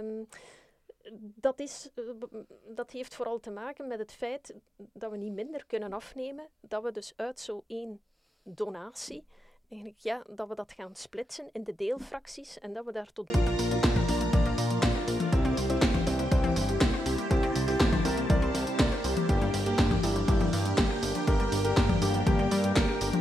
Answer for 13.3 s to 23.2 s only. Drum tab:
HH |xxoxxxoxxxoxx-ox|xxoxxxoxxxoxx-ox|xxooxxoxxxoxxxox|xxoxxxoxxxoxx-ox|
CP |----x-------x---|----x-------x---|----x-------x---|----x-------x---|
SD |----o-------o---|----o-------o---|----o-------o---|----o-------o---|
T1 |-----o--o------o|-----o---o------|-----o--o------o|-----o---o------|
BD |o---oo--o---o---|o---oo--o---o---|o---oo--o---o---|o---oo--o---o---|

HH |xxoxxxoxxxoxx-ox|
CP |----x-------x---|
SD |----o-------o---|
T1 |-----o--o------o|
BD |o---oo--o---o---|